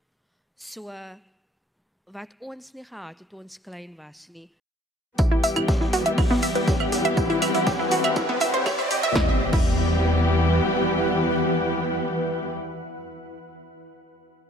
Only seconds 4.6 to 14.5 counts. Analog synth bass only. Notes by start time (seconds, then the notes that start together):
5.31 E2
5.44 E2
5.56 E2
5.81 E2
5.93 E2
6.06 E2
6.43 E2
6.55 E2
6.80 E2
7.05 E2
8.04 C2
8.29 E2
8.41 E2
8.54 E2
8.78 C2
8.91 C2
9.03 C2
9.15 E2
9.53 E2